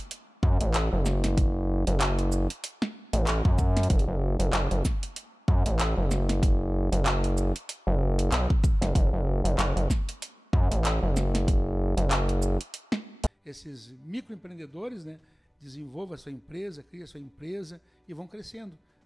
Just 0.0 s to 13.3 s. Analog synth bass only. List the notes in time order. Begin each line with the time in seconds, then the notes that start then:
0.43 F#2
0.61 A1
0.93 F#1
1.87 F#1
3.13 A1
3.45 F#2
3.90 F#1
4.08 F#1
4.39 F#1
4.53 F#1
4.71 F#1
5.48 F#2
5.66 A1
5.97 F#1
6.92 F#1
7.87 F#1
8.32 B1
8.81 F#1
8.95 F#1
9.13 F#1
9.44 F#1
9.58 F#1
9.76 F#1
10.53 F#2
10.71 A1
11.03 F#1
11.97 F#1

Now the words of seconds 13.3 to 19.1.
esses microempreendedores, né, desenvolvam a sua empresa, criem a sua empresa e vão crescendo.